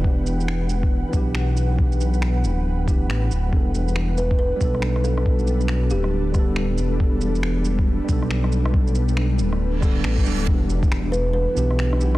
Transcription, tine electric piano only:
X:1
M:4/4
L:1/8
Q:"Swing 16ths" 1/4=138
K:Em
V:1 name="Tine electric piano"
[E,B,DG]4- [E,B,DG] [E,B,DG]3 | [E,B,DG]4- [E,B,DG] [E,B,DG]2 z | [G,B,DA]4- [G,B,DA] [G,B,DA]3 | [G,B,DA]4- [G,B,DA] [G,B,DA]3 |
[G,B,DA]4- [G,B,DA] [G,B,DA]3 | [G,B,DA]4- [G,B,DA] [G,B,DA]2 [G,B,DA] | [E,B,DG]4- [E,B,DG] [E,B,DG]2 [E,B,DG] |]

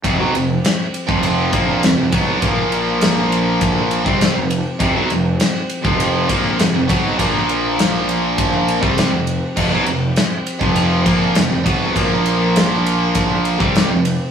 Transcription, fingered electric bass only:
X:1
M:4/4
L:1/16
Q:1/4=100
K:Bbdor
V:1 name="Fingered electric bass" clef=bass
F,,, =B,,, F,,,2 z3 F,,,3 _B,,,2 F,,, F,,, =B,,,2 | B,,,8- B,,,3 C,,2 F,,,2 z | F,,, =B,,, F,,,2 z3 F,,,3 _B,,,2 F,,, F,,, =B,,,2 | B,,,8- B,,,3 C,,2 F,,,2 z |
F,,, =B,,, F,,,2 z3 F,,,3 _B,,,2 F,,, F,,, =B,,,2 | B,,,8- B,,,3 C,,2 F,,,2 z |]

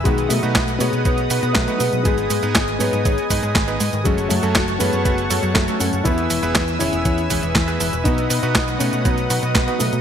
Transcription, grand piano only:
X:1
M:4/4
L:1/8
Q:1/4=120
K:Bmix
V:1 name="Grand piano"
[D,G,] [F,A,]2 [G,B,]3 [F,A,] [G,B,] | [G,B,]3 [G,B,]2 z3 | [C,G,] [F,A,]2 [G,B,]3 [F,A,] [A,C] | [B,E]3 [CE]2 z3 |
[B,D]3 [A,C] [F,B,]3 [F,A,] |]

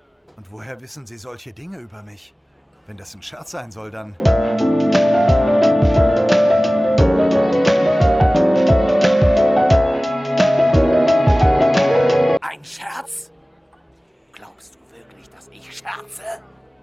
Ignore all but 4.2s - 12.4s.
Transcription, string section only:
X:1
M:4/4
L:1/8
Q:"Swing 16ths" 1/4=88
K:C#m
V:1 name="String section"
[^A,,=A,=D]8 | [D,CF]4 [G,^B,F]4 | [C,B,CG]8 |]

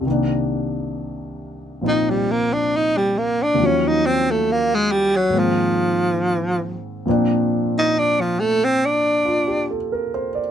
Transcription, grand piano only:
X:1
M:4/4
L:1/16
Q:"Swing" 1/4=69
K:Cm
V:1 name="Grand piano"
z16 | z16 | z8 z2 F G =A B c d |]
V:2 name="Grand piano" clef=bass
[C,,C,E,B,D]8 [B,,F,CE]8 | [E,,E,F,_G,_D]8 [A,,E,A,B,C]8 | [B,,F,B,CD]16 |]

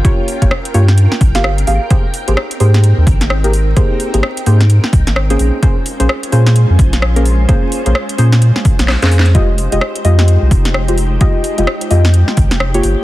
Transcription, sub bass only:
X:1
M:4/4
L:1/16
Q:"Swing 16ths" 1/4=129
K:Fm
V:1 name="Sub bass" clef=bass
z3 G,,, z2 G,,3 z B,,, G,,,3 A,,, z | z3 A,,, z2 A,,3 E,, A,,,6 | z3 A,,, z2 A,,3 z C,, A,,,3 B,,, z | z3 B,,, z2 B,,3 F,, B,,,6 |
z3 B,,, z2 B,,3 z2 B,,,2 F,,3 | F,,,3 F,,, z2 F,,3 C,, F,,,6 | z3 F,,, z2 F,,3 z A,,, F,,,3 G,,, z |]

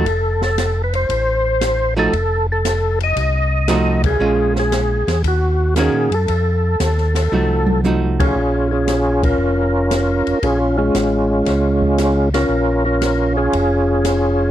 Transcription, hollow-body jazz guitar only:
X:1
M:4/4
L:1/8
Q:"Swing" 1/4=116
K:Bbm
V:1 name="Hollow-body jazz guitar"
z6 z [F,=A,EG] | z6 [F,=A,EG] z | [A,DF]3 z3 [E,B,DG] z | z4 [F,=A,EG]2 [F,A,EG]2 |
z8 | z8 | z8 |]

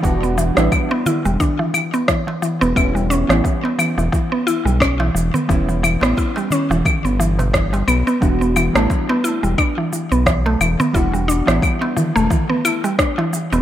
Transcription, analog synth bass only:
X:1
M:4/4
L:1/16
Q:"Swing 16ths" 1/4=88
K:Edor
V:1 name="Analog synth bass" clef=bass
E,,,3 A,,, z3 E,,, z6 z E,,, | E,,,3 A,,, z3 E,,, z3 B,,,3 E,,, z | E,,,3 A,,, z3 E,,, z G,,,4- G,,, B,,, z | E,,,3 A,,, z3 E,,, z3 B,,,3 E,,, z |
E,,,3 A,,, z3 E,,, z6 z E,,, |]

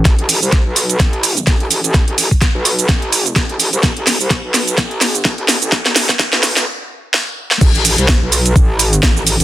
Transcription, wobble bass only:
X:1
M:4/4
L:1/16
Q:"Swing 16ths" 1/4=127
K:Am
V:1 name="Wobble bass" clef=bass
A,,, A,,,2 C,,2 B,,,3 A,,,4 A,,,3 A,,,- | A,,, A,,,2 z2 B,,,3 A,,,4 A,,,3 C,, | A,,, A,,,2 C,,2 B,,,3 A,,,4 A,,,3 A,,,- | A,,, A,,,2 z2 B,,,3 z8 |
A,,, A,,,2 C,,2 B,,,3 A,,,4 A,,,3 A,,, |]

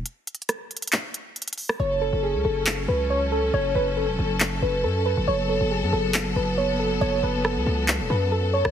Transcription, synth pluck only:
X:1
M:4/4
L:1/8
Q:1/4=138
K:F#m
V:1 name="Synth pluck"
z8 | c A G A z B c A | c B A3 B A B | c A G A z B c A |
c B A3 B A c |]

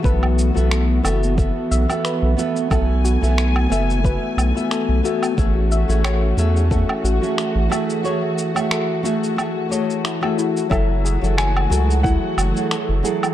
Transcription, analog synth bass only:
X:1
M:4/4
L:1/16
Q:"Swing 16ths" 1/4=90
K:F#m
V:1 name="Analog synth bass" clef=bass
B,,,3 B,,,3 F,,,3 z B,,, z2 B,,, z2 | B,,,3 B,,,3 F,,,3 z B,,, z2 B,,, z2 | A,,,3 A,,,3 E,,3 z A,,, z2 A,,, z2 | z16 |
F,,,3 F,,,3 C,,3 z F,,, z2 F,,, z2 |]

